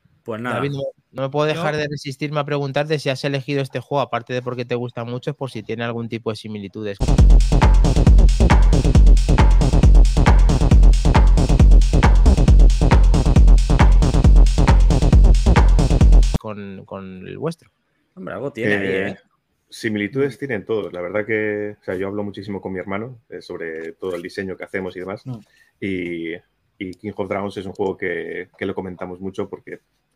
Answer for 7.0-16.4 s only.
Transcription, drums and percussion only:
7.08 closed hi-hat medium
7.18 kick loud
7.18 closed hi-hat loud
7.18 ride medium
7.30 closed hi-hat medium
7.40 open hi-hat loud
7.40 ride medium
7.52 closed hi-hat medium
7.62 kick loud
7.62 clap loud
7.62 closed hi-hat medium
7.62 ride medium
7.74 closed hi-hat medium
7.85 open hi-hat loud
7.85 ride medium
7.96 closed hi-hat medium
8.07 kick loud
8.07 closed hi-hat loud
8.07 ride medium
8.18 closed hi-hat medium
8.29 open hi-hat loud
8.29 ride medium
8.40 closed hi-hat medium
8.51 kick loud
8.51 clap loud
8.51 closed hi-hat loud
8.51 ride medium
8.62 closed hi-hat medium
8.73 open hi-hat loud
8.73 ride medium
8.84 closed hi-hat medium
8.95 kick loud
8.95 closed hi-hat loud
8.95 ride medium
9.07 closed hi-hat medium
9.17 open hi-hat loud
9.17 ride medium
9.29 closed hi-hat medium
9.39 kick loud
9.39 clap loud
9.39 closed hi-hat loud
9.39 ride medium
9.51 closed hi-hat medium
9.61 open hi-hat loud
9.61 ride medium
9.73 closed hi-hat medium
9.83 kick loud
9.83 closed hi-hat loud
9.83 ride medium
9.95 closed hi-hat medium
10.05 open hi-hat loud
10.05 ride medium
10.17 closed hi-hat medium
10.27 kick loud
10.27 clap loud
10.27 closed hi-hat medium
10.27 ride medium
10.39 closed hi-hat medium
10.49 open hi-hat loud
10.49 ride medium
10.61 closed hi-hat medium
10.71 kick loud
10.71 closed hi-hat medium
10.71 ride medium
10.83 closed hi-hat medium
10.93 open hi-hat loud
10.93 ride medium
11.05 closed hi-hat medium
11.15 kick loud
11.15 clap loud
11.15 closed hi-hat medium
11.15 ride medium
11.27 closed hi-hat medium
11.37 open hi-hat loud
11.37 ride medium
11.49 closed hi-hat medium
11.59 kick loud
11.59 closed hi-hat medium
11.59 ride medium
11.71 closed hi-hat medium
11.82 open hi-hat loud
11.82 ride medium
11.93 closed hi-hat medium
12.04 kick loud
12.04 clap loud
12.04 closed hi-hat medium
12.04 ride medium
12.15 closed hi-hat medium
12.26 open hi-hat loud
12.26 ride medium
12.37 closed hi-hat medium
12.48 kick loud
12.48 closed hi-hat medium
12.48 ride medium
12.59 closed hi-hat medium
12.70 open hi-hat loud
12.70 ride medium
12.82 closed hi-hat soft
12.92 kick loud
12.92 clap loud
12.92 closed hi-hat medium
12.92 ride medium
13.04 closed hi-hat medium
13.14 open hi-hat loud
13.14 ride medium
13.26 closed hi-hat medium
13.36 kick loud
13.36 closed hi-hat medium
13.36 ride medium
13.48 closed hi-hat medium
13.58 open hi-hat loud
13.58 ride medium
13.70 closed hi-hat medium
13.80 kick loud
13.80 clap loud
13.80 closed hi-hat medium
13.80 ride medium
13.92 closed hi-hat medium
14.02 open hi-hat loud
14.02 ride medium
14.14 closed hi-hat soft
14.24 kick loud
14.24 closed hi-hat medium
14.24 ride medium
14.36 closed hi-hat soft
14.46 open hi-hat loud
14.46 ride medium
14.58 closed hi-hat medium
14.68 kick loud
14.68 clap loud
14.68 closed hi-hat medium
14.68 ride medium
14.80 closed hi-hat medium
14.90 open hi-hat loud
14.90 ride medium
15.02 closed hi-hat soft
15.13 kick loud
15.13 closed hi-hat medium
15.13 ride medium
15.24 closed hi-hat medium
15.35 open hi-hat loud
15.35 ride medium
15.46 closed hi-hat medium
15.57 kick loud
15.57 clap loud
15.57 closed hi-hat medium
15.57 ride medium
15.68 closed hi-hat medium
15.79 open hi-hat loud
15.79 ride medium
15.90 closed hi-hat medium
16.01 kick loud
16.01 closed hi-hat medium
16.01 ride medium
16.12 closed hi-hat soft
16.23 open hi-hat loud
16.23 ride medium

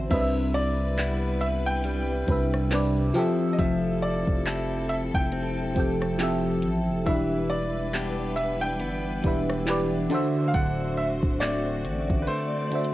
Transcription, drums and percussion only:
0.10 kick loud
0.10 closed hi-hat medium
0.10 crash loud
0.98 clap loud
0.98 closed hi-hat medium
1.41 closed hi-hat medium
1.84 closed hi-hat medium
2.28 kick medium
2.28 closed hi-hat medium
2.54 cross-stick medium
2.72 clap loud
2.72 closed hi-hat medium
3.14 closed hi-hat medium
3.59 kick loud
3.59 closed hi-hat medium
4.27 kick loud
4.46 clap loud
4.46 closed hi-hat medium
4.89 closed hi-hat medium
5.14 kick loud
5.32 closed hi-hat medium
5.76 kick medium
5.76 closed hi-hat medium
6.02 cross-stick medium
6.20 clap loud
6.20 closed hi-hat medium
6.62 closed hi-hat medium
7.07 kick loud
7.07 closed hi-hat medium
7.94 clap loud
7.94 closed hi-hat medium
8.37 closed hi-hat medium
8.80 closed hi-hat medium
9.24 kick medium
9.24 closed hi-hat medium
9.49 cross-stick loud
9.67 clap loud
9.67 closed hi-hat medium
10.10 closed hi-hat medium
10.54 kick loud
10.54 closed hi-hat medium
11.23 kick loud
11.41 clap loud
11.41 closed hi-hat medium
11.85 closed hi-hat medium
12.10 kick loud
12.27 closed hi-hat medium
12.72 closed hi-hat medium
12.84 closed hi-hat medium

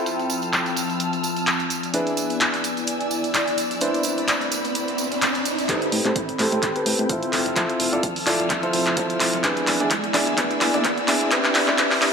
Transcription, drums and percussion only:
0.06 closed hi-hat medium
0.06 tambourine soft
0.19 closed hi-hat soft
0.19 tambourine soft
0.30 closed hi-hat medium
0.30 tambourine medium
0.42 closed hi-hat soft
0.42 tambourine soft
0.53 clap loud
0.53 closed hi-hat medium
0.53 tambourine soft
0.66 closed hi-hat soft
0.66 tambourine soft
0.77 closed hi-hat medium
0.77 tambourine medium
0.90 closed hi-hat soft
0.90 tambourine soft
1.00 closed hi-hat medium
1.00 tambourine soft
1.13 closed hi-hat soft
1.13 tambourine soft
1.23 closed hi-hat soft
1.23 tambourine medium
1.36 closed hi-hat soft
1.36 tambourine soft
1.47 clap loud
1.47 closed hi-hat medium
1.47 tambourine soft
1.59 closed hi-hat soft
1.59 tambourine soft
1.70 closed hi-hat medium
1.70 tambourine medium
1.83 closed hi-hat soft
1.83 tambourine soft
1.94 closed hi-hat medium
1.94 tambourine medium
2.07 closed hi-hat soft
2.07 tambourine soft
2.17 closed hi-hat medium
2.17 tambourine medium
2.30 closed hi-hat soft
2.30 tambourine soft
2.41 clap loud
2.41 closed hi-hat medium
2.41 tambourine soft
2.54 closed hi-hat soft
2.54 tambourine soft
2.64 closed hi-hat medium
2.64 tambourine medium
2.77 closed hi-hat soft
2.77 tambourine soft
2.87 closed hi-hat medium
2.87 tambourine soft
3.00 closed hi-hat soft
3.00 tambourine soft
3.11 closed hi-hat soft
3.11 tambourine medium
3.24 closed hi-hat soft
3.24 tambourine soft
3.34 clap loud
3.34 closed hi-hat medium
3.34 tambourine soft
3.48 closed hi-hat soft
3.48 tambourine soft
3.58 closed hi-hat medium
3.58 tambourine medium
3.71 closed hi-hat soft
3.71 tambourine soft
3.81 closed hi-hat medium
3.81 tambourine medium
3.94 closed hi-hat soft
3.94 tambourine soft
4.03 closed hi-hat medium
4.03 tambourine loud
4.18 closed hi-hat soft
4.18 tambourine soft
4.28 clap loud
4.28 closed hi-hat medium
4.28 tambourine soft
4.41 closed hi-hat soft
4.41 tambourine soft
4.52 closed hi-hat medium
4.52 tambourine medium
4.64 closed hi-hat soft
4.64 tambourine soft
4.75 closed hi-hat medium
4.75 tambourine medium
4.88 closed hi-hat soft
4.88 tambourine soft
4.98 closed hi-hat soft
4.98 tambourine medium
5.12 closed hi-hat soft
5.12 tambourine soft
5.22 clap loud
5.22 closed hi-hat medium
5.22 tambourine medium
5.34 closed hi-hat soft
5.34 tambourine soft
5.45 closed hi-hat medium
5.45 tambourine medium
5.58 closed hi-hat soft
5.58 tambourine soft
5.69 kick loud
5.69 clap soft
5.69 closed hi-hat medium
5.82 closed hi-hat soft
5.92 open hi-hat loud
6.05 clap soft
6.05 closed hi-hat soft
6.16 kick loud
6.16 closed hi-hat loud
6.29 closed hi-hat soft
6.39 kick medium
6.39 clap soft
6.39 open hi-hat loud
6.52 closed hi-hat soft
6.63 kick loud
6.63 clap medium
6.63 closed hi-hat medium
6.76 closed hi-hat soft
6.86 open hi-hat loud
6.99 closed hi-hat soft
7.09 kick loud
7.09 closed hi-hat loud
7.23 closed hi-hat soft
7.33 clap medium
7.33 open hi-hat loud
7.46 closed hi-hat soft
7.56 kick loud
7.56 clap medium
7.56 closed hi-hat medium
7.69 closed hi-hat soft
7.80 open hi-hat loud
7.93 closed hi-hat soft
8.03 kick loud
8.03 closed hi-hat medium
8.16 open hi-hat medium
8.27 clap medium
8.27 open hi-hat loud
8.40 closed hi-hat soft
8.50 kick loud
8.50 clap medium
8.50 closed hi-hat medium
8.63 closed hi-hat soft
8.73 open hi-hat loud
8.86 clap medium
8.86 closed hi-hat soft
8.97 kick loud
8.97 closed hi-hat medium
9.10 closed hi-hat soft
9.20 clap medium
9.20 open hi-hat loud
9.33 closed hi-hat soft
9.44 kick loud
9.44 clap medium
9.44 closed hi-hat medium
9.57 closed hi-hat soft
9.67 clap medium
9.67 open hi-hat loud
9.80 closed hi-hat soft
9.91 kick loud
9.91 clap medium
9.91 closed hi-hat medium
10.04 closed hi-hat soft
10.14 kick medium
10.14 clap medium
10.14 open hi-hat loud
10.27 closed hi-hat soft
10.38 kick loud
10.38 clap medium
10.38 closed hi-hat medium
10.51 closed hi-hat soft
10.61 clap medium
10.61 open hi-hat loud
10.74 closed hi-hat soft
10.84 kick loud
10.84 clap medium
10.84 closed hi-hat loud
10.98 closed hi-hat soft
11.08 clap medium
11.08 open hi-hat loud
11.21 closed hi-hat soft
11.31 kick loud
11.31 clap loud
11.31 closed hi-hat medium
11.44 clap medium
11.44 closed hi-hat soft
11.55 clap loud
11.55 open hi-hat loud
11.68 clap medium
11.68 closed hi-hat soft
11.78 kick loud
11.78 clap loud
11.78 closed hi-hat medium
11.91 clap medium
11.91 open hi-hat medium
12.02 clap loud
12.02 open hi-hat loud

